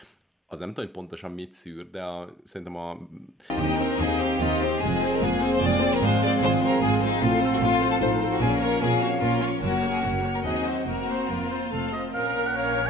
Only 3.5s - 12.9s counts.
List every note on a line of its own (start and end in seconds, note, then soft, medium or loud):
3.50 4.78 D#3 soft
3.50 4.77 C4 soft
3.50 3.61 D#4 soft
3.58 3.93 D#2 medium
3.58 3.99 D4 soft
3.58 3.77 D#4 soft
3.58 3.78 G4 medium
3.58 3.77 G4 soft
3.58 3.78 D#5 soft
3.58 3.99 G5 soft
3.79 3.99 C4 soft
3.79 3.98 D#4 soft
3.79 3.99 A#4 medium
3.79 3.99 C5 soft
3.99 4.34 D#2 medium
3.99 4.80 C4 soft
3.99 4.19 D#4 soft
3.99 4.20 G4 soft
3.99 4.19 G#4 medium
3.99 4.20 D#5 soft
3.99 4.43 F5 soft
4.20 4.41 C4 soft
4.20 4.40 D#4 soft
4.20 4.41 G4 medium
4.20 4.40 C5 soft
4.41 4.75 D#2 medium
4.41 4.76 D#2 medium
4.41 4.60 D#4 soft
4.41 4.62 F4 medium
4.41 4.60 G4 soft
4.41 4.60 D#5 soft
4.41 5.24 D#5 soft
4.61 4.82 C4 soft
4.61 4.82 D#4 soft
4.61 4.82 G4 medium
4.61 4.81 C5 soft
4.81 5.16 F1 medium
4.81 5.16 F2 medium
4.81 7.18 F3 medium
4.81 5.01 G#3 soft
4.81 5.21 C4 medium
4.81 7.18 C4 medium
4.81 5.00 F4 medium
4.81 5.00 G#4 soft
4.81 5.12 G#4 medium
5.02 5.22 C4 soft
5.02 5.22 G#4 soft
5.02 5.22 C5 soft
5.12 5.22 A#4 medium
5.21 5.56 F1 medium
5.21 5.56 F2 medium
5.21 5.42 G#3 soft
5.21 6.00 A#3 medium
5.21 5.42 F4 soft
5.21 5.42 G#4 soft
5.21 5.53 G#4 medium
5.21 5.61 F5 soft
5.42 5.63 C4 soft
5.42 5.63 G#4 soft
5.42 5.62 C5 soft
5.54 5.63 C5 medium
5.62 5.96 F1 medium
5.62 5.95 F2 medium
5.62 5.81 G#3 soft
5.62 5.81 F4 soft
5.62 5.80 G#4 soft
5.62 5.93 D5 medium
5.62 6.01 G5 medium
5.81 6.02 C4 soft
5.81 6.02 G#4 soft
5.81 6.01 C5 soft
5.94 6.03 A#4 medium
6.01 6.36 G#1 medium
6.01 6.35 G#2 medium
6.01 6.44 G#3 medium
6.01 6.21 G#3 medium
6.01 6.21 F4 medium
6.01 6.20 G#4 medium
6.01 6.23 C5 medium
6.01 7.20 F5 medium
6.22 6.42 C4 soft
6.22 6.42 G#4 soft
6.22 6.42 C5 soft
6.22 6.31 D5 medium
6.41 6.76 G#1 medium
6.41 6.76 G#2 medium
6.41 6.63 G#3 soft
6.41 7.21 C4 medium
6.41 6.63 F4 soft
6.41 6.61 G#4 medium
6.41 6.51 C5 medium
6.61 6.83 C4 soft
6.61 6.83 G#4 soft
6.61 6.82 A#4 medium
6.61 6.81 C5 soft
6.81 7.16 G#1 medium
6.81 7.16 G#2 medium
6.81 7.01 G#3 soft
6.81 7.01 F4 medium
6.81 7.00 G#4 soft
6.81 6.91 G#4 medium
7.01 7.22 C4 soft
7.01 7.22 D#4 medium
7.01 7.22 G#4 soft
7.01 7.22 C5 soft
7.21 7.56 A1 medium
7.21 7.55 A2 medium
7.21 9.58 F3 medium
7.21 7.41 A3 medium
7.21 8.03 C4 medium
7.21 8.26 C4 medium
7.21 7.41 F4 medium
7.21 7.52 F4 medium
7.21 7.40 A4 medium
7.21 8.39 F5 medium
7.40 7.62 C4 soft
7.40 7.62 A4 soft
7.40 7.61 C5 soft
7.53 7.56 F#4 medium
7.61 7.95 A1 medium
7.61 7.95 A2 medium
7.61 7.82 A3 soft
7.61 7.91 F4 medium
7.61 7.82 F4 soft
7.61 7.81 A4 soft
7.81 8.02 C4 soft
7.81 8.02 A4 soft
7.81 8.01 C5 soft
7.92 7.96 A4 medium
8.01 8.35 A1 medium
8.01 8.35 A2 medium
8.01 8.20 A3 soft
8.01 8.44 D#4 soft
8.01 8.20 F4 soft
8.01 8.20 A4 soft
8.01 8.10 C5 medium
8.21 8.42 C4 soft
8.21 8.41 A4 soft
8.21 8.41 C5 soft
8.33 8.42 F#4 medium
8.40 8.75 A#1 medium
8.40 8.75 A#2 medium
8.40 8.60 C#4 soft
8.40 8.84 C#4 medium
8.40 9.61 C#4 medium
8.40 8.60 F4 soft
8.40 8.61 G#4 medium
8.40 8.60 A#4 soft
8.40 8.81 F5 soft
8.60 8.82 A#3 soft
8.60 8.81 C#4 soft
8.60 8.82 A#4 medium
8.60 8.81 C#5 soft
8.81 9.15 A#1 medium
8.81 9.15 A#2 medium
8.81 9.24 C4 soft
8.81 9.01 C#4 soft
8.81 9.01 F4 soft
8.81 9.02 G#4 medium
8.81 9.01 A#4 soft
8.81 9.34 F5 soft
9.02 9.22 A#3 soft
9.02 9.21 C#4 soft
9.02 9.10 F#4 medium
9.02 9.22 C#5 soft
9.21 9.56 A#1 medium
9.21 9.56 A#2 soft
9.21 9.51 A#3 soft
9.21 9.41 C#4 soft
9.21 9.40 F4 medium
9.21 9.40 F4 soft
9.21 9.40 A#4 soft
9.41 9.62 A#3 soft
9.41 9.62 C#4 soft
9.41 9.49 F4 medium
9.41 9.62 C#5 soft
9.61 9.97 F#1 medium
9.61 9.97 F#2 medium
9.61 10.01 F#3 soft
9.61 10.16 A#3 soft
9.61 10.01 A#3 soft
9.61 9.82 C#4 soft
9.61 9.92 F#4 medium
9.61 9.82 F#4 soft
9.61 9.81 A#4 soft
9.61 10.48 F#5 soft
9.83 10.03 A#3 soft
9.83 10.03 A#4 soft
9.83 10.04 C#5 soft
9.92 10.03 G#4 medium
10.03 10.38 F#1 soft
10.03 10.38 F#2 soft
10.03 10.43 F#3 soft
10.03 10.44 A#3 soft
10.03 10.24 C#4 soft
10.03 10.11 F#4 medium
10.03 10.24 F#4 soft
10.03 10.24 A#4 soft
10.24 10.45 A#3 soft
10.24 10.45 A#4 soft
10.24 10.45 C#5 soft
10.35 10.39 A#4 soft
10.44 10.80 D#2 soft
10.44 10.86 F#3 soft
10.44 10.86 C4 soft
10.44 10.84 C4 soft
10.44 10.64 D#4 soft
10.44 10.64 F#4 soft
10.44 10.65 G#4 soft
10.44 10.64 D#5 soft
10.44 10.88 D#5 soft
10.66 10.87 C4 soft
10.66 10.87 D#4 soft
10.66 10.85 F#4 soft
10.66 10.87 C5 soft
10.86 11.22 F1 soft
10.86 11.22 F2 soft
10.86 11.74 A#3 soft
10.86 11.07 A#3 soft
10.86 11.29 A#3 soft
10.86 11.28 C4 soft
10.86 11.28 F#4 soft
10.86 11.06 A#4 soft
10.86 11.07 A#4 soft
10.86 11.74 A#5 soft
11.07 11.29 C4 soft
11.07 11.29 C5 soft
11.07 11.30 C5 soft
11.28 11.65 F1 soft
11.28 11.65 F2 soft
11.28 11.51 A#3 soft
11.28 11.49 C4 soft
11.28 11.92 F4 soft
11.28 11.50 A#4 soft
11.28 11.51 A#4 soft
11.50 11.72 A#3 soft
11.50 11.71 C4 soft
11.50 11.71 C5 soft
11.71 12.07 F1 soft
11.71 12.07 F2 soft
11.71 11.91 A3 soft
11.71 11.93 C4 soft
11.71 11.82 C4 soft
11.71 11.91 A4 soft
11.71 11.91 F5 soft
11.71 11.93 A5 soft
11.92 12.03 A3 soft
11.92 12.14 C4 soft
11.92 12.13 F4 soft
11.92 12.14 C5 soft
11.92 12.02 D#5 soft
12.13 12.89 A#1 soft
12.13 12.89 A#2 soft
12.13 12.52 C#4 soft
12.13 12.52 A#4 soft
12.13 12.48 F5 medium
12.47 12.58 F#5 soft
12.55 12.89 C#4 soft
12.55 12.89 A#4 soft
12.55 12.89 C#5 soft
12.55 12.88 F5 medium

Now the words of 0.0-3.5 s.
az nem tudom, hogy pontosan mit szűr, de a, szerintem a